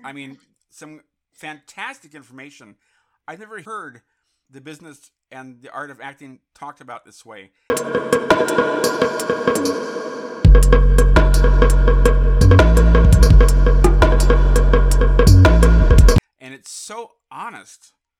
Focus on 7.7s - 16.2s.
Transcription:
Already playing: F#1
7.77 kick, closed hi-hat
7.95 cross-stick
8.13 cross-stick, closed hi-hat
8.30 F#1, snare
8.40 cross-stick
8.48 closed hi-hat
8.58 cross-stick
8.84 cross-stick, closed hi-hat, tambourine
9.02 kick, cross-stick
9.20 kick, closed hi-hat
9.30 cross-stick
9.48 cross-stick
9.55 F#2, closed hi-hat
9.65 tambourine
10.45 F#1, kick
10.55 cross-stick
10.63 closed hi-hat
10.73 cross-stick
10.98 cross-stick, closed hi-hat
11.16 F#1, cross-stick, snare
11.34 closed hi-hat, tambourine
11.44 cross-stick
11.62 cross-stick
11.70 closed hi-hat
11.88 cross-stick
12.06 cross-stick, closed hi-hat
12.41 F#2, kick, cross-stick, closed hi-hat, tambourine
12.51 cross-stick
12.59 A1, snare
12.77 cross-stick, closed hi-hat
12.95 cross-stick
13.05 kick
13.13 B1, kick, closed hi-hat
13.22 F#1, cross-stick, tambourine
13.30 F#1, kick
13.41 cross-stick
13.49 closed hi-hat
13.66 cross-stick
13.84 cross-stick, closed hi-hat
14.02 F#1, snare
14.12 cross-stick
14.20 closed hi-hat, tambourine
14.30 cross-stick
14.56 cross-stick, closed hi-hat
14.73 cross-stick
14.91 closed hi-hat
15.01 cross-stick
15.19 cross-stick
15.27 F#2, kick, closed hi-hat, tambourine
15.45 A1, cross-stick, snare
15.63 cross-stick, closed hi-hat
15.81 E1
15.90 kick, cross-stick
15.98 kick, closed hi-hat
16.08 cross-stick, tambourine

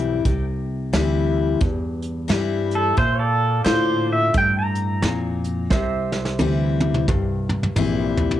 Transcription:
Already playing: B1 G2 E3 G3 C4 E4 G5
0.25 C2 C3, kick, closed hi-hat
0.93 D2 E3 G3 C4 E4, snare, closed hi-hat
1.61 E2 G2, kick, closed hi-hat
2.02 closed hi-hat
2.28 G2 E3 G3 C4 E4, snare, closed hi-hat
2.71 closed hi-hat
2.75 A4
2.97 A#2 C5 E5, kick, closed hi-hat
3.19 A4 F5
3.24 D5
3.65 A2 D3 D4 F4 C5, snare, closed hi-hat
4.13 E5
4.34 G2 A2 G5, kick, closed hi-hat
4.59 A#5
4.75 closed hi-hat
5.02 F2 A#2, snare, closed hi-hat
5.44 closed hi-hat
5.70 C2 C3 C5 E5, kick, snare
6.12 snare
6.25 snare
6.39 D2 E3 G3 C4 E4, high tom
6.80 high tom
6.94 mid tom
7.08 C2 G2, kick, mid tom
7.49 mid tom
7.63 mid tom
7.76 A#1 E3 G3 C4 E4, mid tom
8.17 floor tom
8.31 floor tom

